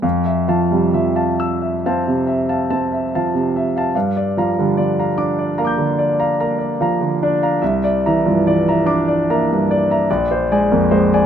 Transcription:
<<
  \new Staff \with { instrumentName = "Grand piano" } { \time 9/8 \key f \major \tempo 4. = 48 << { r1 r8 | r2 <f'' bes'' d''' g'''>2~ <f'' bes'' d''' g'''>8 | r1 r8 | } \\ { f''16 e''16 <f'' a''>16 c16 e''16 <f'' a''>16 e'''16 e''16 <f'' a''>16 c16 e''16 <f'' a''>16 a''16 e''16 <f'' a''>16 c16 e''16 <f'' a''>16 | f''16 d''16 <f'' bes''>16 d16 d''16 <f'' bes''>16 d'''16 d''16 bes''16 d16 d''16 <f'' bes''>16 bes''16 d''16 <f'' bes''>16 d16 d''16 <f'' bes''>16 | e''16 d''16 <e'' bes''>16 g,16 d''16 <e'' bes''>16 d'''16 d''16 <e'' bes''>16 g,16 d''16 <e'' bes''>16 d''16 c''16 <d'' aes''>16 f,16 c''16 <d'' aes''>16 | } >> }
  \new Staff \with { instrumentName = "Grand piano" } { \clef bass \time 9/8 \key f \major f,8 f16 g16 f8 r8 c'8 r8 c'8 f8 r8 | g,8 f16 g16 f8 d'8 bes8 r8 bes8 f8 d'8 | c,8 e16 f16 e8 d'8 bes8 r8 bes,,8 aes16 bes16 aes8 | }
>>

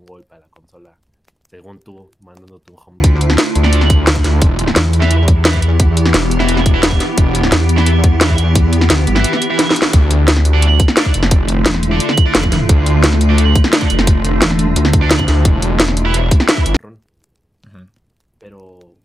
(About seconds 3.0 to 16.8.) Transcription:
<<
  \new Staff \with { instrumentName = "Distorted electric guitar" } { \time 4/4 \key d \dorian \tempo 4 = 174 r4. r16 <d' a' d''>8 r4. r16 | r4. r16 <e' b' e''>16 r4 <e' b' e''>16 r8. | r4. r16 <e' b' e''>8 r8 <e' b' e''>16 r4 | r4. r16 <e' b' e''>16 r4 <e' b' e''>16 r8. |
r4. r16 <e' b' e''>8 r8 <e' b' e''>16 r4 | r4. r16 <d' a' d''>16 r4 <d' a' d''>16 r8. | r4. r16 <d' a' d''>8 r8 <d' a' d''>16 r4 | r4. r16 <d' a' d''>16 r4 <d' a' d''>16 r8. |
r2 r8. <d' a' d''>16 r4 | r4. r16 <e' b' e''>16 r4 <e' b' e''>16 r8. | }
  \new Staff \with { instrumentName = "Synth drone" } { \time 4/4 \key d \dorian << { <d a f'>1 | <e b g'>1~ | <e b g'>1~ | <e b g'>1~ |
<e b g'>1 | <d a f'>1~ | <d a f'>1~ | <d a f'>1~ |
<d a f'>1 | <e b g'>1 | } \\ { e'1 | e'1~ | e'1~ | e'1~ |
e'1 | e'1~ | e'1 | d'1~ |
d'1 | e'1 | } >> }
  \new Staff \with { instrumentName = "Wobble bass" } { \clef bass \time 4/4 \key d \dorian d,4 r2 d,8 r8 | r4 e,2.~ | e,4 r2. | r4 e,2.~ |
e,4 d,8 g,,8 r2 | r1 | r4 e,,4 r4 f,,4 | r1 |
r4 e,,4 d,4. r8 | r1 | }
  \new Staff \with { instrumentName = "Detuned saw bass" } { \clef bass \time 4/4 \key d \dorian r4. d,4. r8 d,8 | e,,4 r2. | r4 e,,2~ e,,8 r8 | e,,4 r2. |
r1 | d,2~ d,8 r4 f,,8~ | f,,4 r2. | d,2~ d,8 r4 f,,8~ |
f,,4 r2 r8 d,8 | e,,2~ e,,8 r4 g,,8 | }
  \new DrumStaff \with { instrumentName = "Drums" } \drummode { \time 4/4 <hh bd>8 hh16 sn16 <hh sn>8 hh16 sn16 hh16 sn16 <hh bd>8 <hh sn>16 bd16 <hh sn>8 | <hh bd>8 hh16 sn16 <hh sn>8 hh16 sn16 hh8 <hh bd>8 <hh sn>16 bd16 hh8 | <hh bd>8 hh16 sn16 <hh sn>8 hh16 sn16 hh16 sn16 <hh bd>8 <hh sn>16 bd16 <hh sn>8 | <hh bd>8 hh16 sn16 <hh sn>8 hh16 sn16 hh8 <hh bd>8 <hh sn>16 bd16 hh8 |
<hh bd>8 hh16 sn16 <hh sn>8 hh16 sn16 hh16 sn16 hh8 \tuplet 3/2 { <hh sn>16 r16 sn16 hh16 sn16 r16 } | <hh bd>8 hh8 <hh sn>16 sn16 hh8 hh8 <hh bd>16 sn16 <hh sn>16 bd16 hh16 sn16 | <hh bd>8 hh8 <hh sn>16 sn16 hh8 hh16 sn16 <hh bd>8 <hh sn>16 <bd sn>16 <hh sn>8 | <hh bd>8 hh8 <hh sn>16 sn16 hh8 hh8 <hh bd>16 sn16 <hh sn>16 bd16 hh16 sn16 |
<hh bd>8 hh8 <hh sn>16 sn16 hh8 hh16 sn16 <hh bd>8 <hh sn>16 <bd sn>16 <hh sn>8 | <hh bd>8 hh8 <hh sn>16 sn16 hh8 hh8 <hh bd>16 sn16 <hh sn>16 bd16 hh8 | }
>>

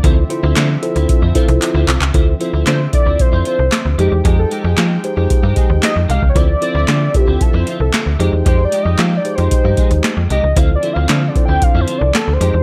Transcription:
<<
  \new Staff \with { instrumentName = "Soft synth lead" } { \time 4/4 \key f \lydian \tempo 4 = 114 r1 | r4 c''8 d''8 c''8 c''4 g'8 | aes'16 a'8 aes'8 r4. r16 ees''8 f''16. cis''32 | d''8 d''4 g'8 a'16 c''8 a'8 r8. |
\tuplet 3/2 { c''8 d''8 ees''8 f''8 d''8 c''8~ } c''4~ c''32 r16. ees''8 | \tuplet 3/2 { f''8 d''8 f''8~ f''8 d''8 g''8 f''8 c''8 d''8 a'8 c''4 } | }
  \new Staff \with { instrumentName = "Tine electric piano" } { \time 4/4 \key f \lydian <e' f' a' c''>16 r16 <e' f' a' c''>8. r16 <e' f' a' c''>8. r16 <e' f' a' c''>4 r8 | <e' f' a' c''>16 r16 <e' f' a' c''>8. r16 <e' f' a' d''>4. r8 <ees' g' aes' c''>8~ | <ees' g' aes' c''>4 r8 <ees' g' aes' c''>16 <ees' g' aes' c''>4. r8. | <e' f' a' c''>16 r16 <e' f' a' c''>8. r16 <e' f' a' b' c''>4. r8 <ees' g' aes' c''>8~ |
<ees' g' aes' c''>4 r8 <ees' g' aes' c''>16 <ees' g' aes'>4. r8. | <e' f' a' c''>16 r16 <e' f' a' c''>8. r16 <e' f' a' c''>4. r8 <ees' g' aes' c''>8 | }
  \new Staff \with { instrumentName = "Clean electric guitar" } { \time 4/4 \key f \lydian <f c' e'>16 r8 <f c' e'>16 <f c' e'>16 r8 <f c' e'>16 r16 <f c' e'>16 <f c' f'>16 r8 <f c' e'>16 <f c' f'>16 r16 | <f c' e'>16 r16 <f c' e'>16 <f c' e'>16 <f c' e'>16 r8 <f c' e'>16 r16 <f c' e'>16 <f c' f'>16 r8. <aes ees' g'>16 r16 | <aes ees' g'>16 r16 <aes ees' g'>16 <aes ees' g'>16 <aes ees' g'>16 r8 <aes ees' g'>16 r16 <aes ees' g'>16 <aes ees' aes'>16 r8. <aes ees' g'>16 r16 | <f c' e'>16 r16 <f c' e'>16 <f c' e'>16 <f c' e'>16 r8 <f c' e'>16 r16 <f c' e'>16 <f c' f'>16 r8. <aes ees' g'>16 r16 |
<aes ees' g'>16 r16 <aes ees' g'>16 <aes ees' g'>16 <aes ees' g'>16 r8 <aes ees' g'>16 r16 <aes ees' g'>16 <aes ees' aes'>16 r8. <aes ees' g'>16 r16 | <f c' e'>16 r16 <f c' e'>16 <f c' e'>16 <f c' e'>16 r8 <f c' e'>16 r16 <f c' e'>16 <f c' f'>16 r8. <aes ees' g'>16 r16 | }
  \new Staff \with { instrumentName = "Analog synth pad" } { \time 4/4 \key f \lydian <d f c' e''>1 | <d f c' e''>2.~ <d f c' e''>8 <f aes ees' g''>8~ | <f aes ees' g''>1 | <d f c' e''>2.~ <d f c' e''>8 <f aes ees' g''>8~ |
<f aes ees' g''>1 | <d f c' d'>2.~ <d f c' d'>8 <f aes ees' g''>8 | }
  \new Staff \with { instrumentName = "FM bass" } { \clef bass \time 4/4 \key f \lydian d,8 r16 d,16 d8 r16 d,16 r16 f,16 r16 c,16 r16 d,16 c,16 cis,16 | d,8 r16 d,16 d8 r16 d,16 r16 f,16 r16 c,16 r16 d,16 f,16 e,16 | f,8 r16 f,16 f8 r16 f,16 r16 g,16 r16 ees,16 r16 f,16 c,16 cis,16 | d,8 r16 d,16 d8 r16 d,16 r16 f,16 r16 c,16 r16 d,16 f,16 e,16 |
f,8 r16 f,16 f8 r16 f,16 r16 g,16 r16 ees,16 r16 f,16 c,16 cis,16 | d,8 r16 d,16 d8 r16 d,16 r16 f,16 r16 c,16 r16 d,16 f,16 e,16 | }
  \new DrumStaff \with { instrumentName = "Drums" } \drummode { \time 4/4 <hh bd>8 hh8 <hc hh sn>8 hh16 hh16 <hh bd>8 <hh bd>16 hh16 <hc hh>8 <hc hh>16 hc16 | <hh bd>8 hh8 <hc hh sn>8 <hh bd>8 <hh bd>8 hh8 <hc hh sn>8 hh8 | <hh bd>8 hh8 <hc hh sn>8 hh8 <hh bd>8 <hh bd>8 <hc hh sn>8 hh16 bd16 | <hh bd>8 hh8 <hc hh sn>8 <hh bd>8 <hh bd>8 hh8 <hc hh sn>8 hh8 |
<hh bd>8 hh8 <hc hh sn>8 hh16 hh16 <hh bd>8 <hh bd>16 hh16 <hc hh sn>8 hh8 | <hh bd>8 hh8 <hc hh sn>8 <hh bd>8 <hh bd>8 hh8 <hc hh sn>8 hh8 | }
>>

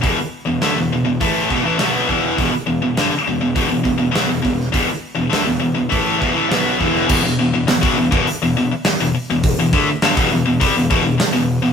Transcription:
<<
  \new Staff \with { instrumentName = "Distorted electric guitar" } { \clef bass \time 4/4 \key c \lydian \tempo 4 = 102 <e, b,>16 r8 <e, b,>16 <d a>16 <e, b,>16 <e, b,>16 <e, b,>16 <a, e a>8 <e, b,>16 <a, e>16 <b, fis b>8 <e, b, e>8 | <e, b,>16 r16 <e, b,>16 <e, b,>16 <g, d>16 r16 <e, b,>16 <e, b,>16 <e, b,>16 <e, b,>16 <e, b,>16 <e, b,>16 <b, fis>16 <e, b,>16 <e, b,>8 | <e, b,>16 r8 <e, b,>16 <d a>16 <e, b,>16 <e, b,>16 <e, b,>16 <a, e a>8 <e, b,>16 <a, e>16 <b, fis b>8 <e, b, e>8 | <e, b,>16 <e, b,>16 <e, b,>16 <e, b,>16 <e, b,>16 <b, fis>16 <e, b,>16 <e, b,>16 r16 <e, b,>16 <e, b,>16 r8 <e, b,>16 r16 <e, b,>16~ |
<e, b,>16 <e, b,>16 <d a>16 r16 <g, d>16 <e, b,>16 <e, b,>16 <e, b,>16 <c g>16 <e, b,>16 <e, b,>16 <e, b,>16 r16 <e, b,>8 <e, b,>16 | }
  \new Staff \with { instrumentName = "Overdriven electric guitar" } { \clef bass \time 4/4 \key c \lydian <e, b,>16 r8 <e, b,>16 <d a>16 <e, b,>16 <e, b,>16 <e, b,>16 <a, e a>8 <e, b,>16 <a, e>16 <b, fis b>8 <e, b, e>8 | <e, b,>16 r16 <e, b,>16 <e, b,>16 <g, d>16 r16 <e, b,>16 <e, b,>16 <e, b,>16 <e, b,>16 <e, b,>16 <e, b,>16 <b, fis>16 <e, b,>16 <e, b,>8 | <e, b,>16 r8 <e, b,>16 <d a>16 <e, b,>16 <e, b,>16 <e, b,>16 <a, e a>8 <e, b,>16 <a, e>16 <b, fis b>8 <e, b, e>8 | r1 |
r1 | }
  \new Staff \with { instrumentName = "Picked electric bass" } { \clef bass \time 4/4 \key c \lydian e,,16 r8 e,,16 d,16 e,,16 e,,16 e,,16 a,,8 e,,16 a,,16 b,,8 e,,8 | e,,16 r16 e,,16 e,,16 g,,16 r16 e,,16 e,,16 e,,16 e,,16 e,,16 e,,16 b,,16 e,,16 e,,8 | e,,16 r8 e,,16 d,16 e,,16 e,,16 e,,16 a,,8 e,,16 a,,16 b,,8 e,,8 | e,,16 e,,16 e,,16 e,,16 e,,16 b,,16 e,,16 e,,16 r16 e,,16 e,,16 r8 e,,16 r16 e,,16~ |
e,,16 e,,16 d,16 r16 g,,16 e,,16 e,,16 e,,16 c,16 e,,16 e,,16 e,,16 r16 e,,8 e,,16 | }
  \new DrumStaff \with { instrumentName = "Drums" } \drummode { \time 4/4 <hho bd>4 <hho sn>4 <hho bd>8 bd8 <hho sn>8 bd8 | <hho bd>4 <hho sn>4 <hho bd>8 bd8 <hho sn>8 bd16 sn16 | <hho bd>4 <hho sn>4 <hho bd>8 bd8 <hho sn>8 bd16 sn16 | <cymc bd>4 <hho sn>16 <bd sn>8 bd16 hho4 <hho sn>8. sn16 |
<hho bd>8 bd8 <hho sn>16 <bd sn>8. <hho bd>8 bd8 <hho sn>8. sn16 | }
>>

